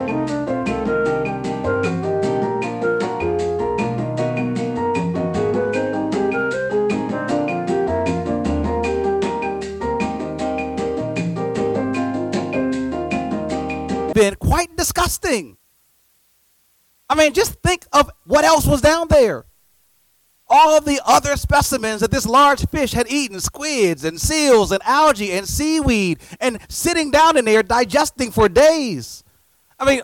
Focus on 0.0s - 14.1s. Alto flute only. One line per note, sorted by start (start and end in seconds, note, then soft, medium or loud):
0.09 0.31 D#4 loud
0.29 0.47 D4 medium
0.48 0.70 F4 medium
0.69 0.86 A4 medium
0.87 1.23 A#4 loud
1.65 1.88 A#4 medium
1.86 2.05 F#4 medium
2.03 2.62 G4 medium
2.81 3.04 A#4 loud
3.02 3.23 F#4 medium
3.21 3.79 G#4 medium
5.16 5.38 F#4 medium
5.37 5.54 G#4 medium
5.54 5.77 B4 medium
5.75 5.95 C5 medium
5.94 6.16 D#4 medium
6.14 6.32 G4 medium
6.33 6.55 A#4 medium
6.54 6.71 C5 medium
6.72 6.93 G#4 medium
6.92 7.10 D#4 medium
7.10 7.32 C4 medium
7.30 7.48 D4 medium
7.49 7.71 F4 medium
7.69 7.89 G4 loud
7.87 8.10 E4 medium
8.08 8.26 F4 loud
8.26 8.49 A#3 medium
8.47 8.65 D4 medium
8.65 8.87 F4 medium
8.86 9.24 G4 medium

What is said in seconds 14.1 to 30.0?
been quite disgusting. I mean, just think of what else was down there all the other specimens that this large fish had eaten squids and seals and algae and seaweed and sitting down in there digesting for days. I mean,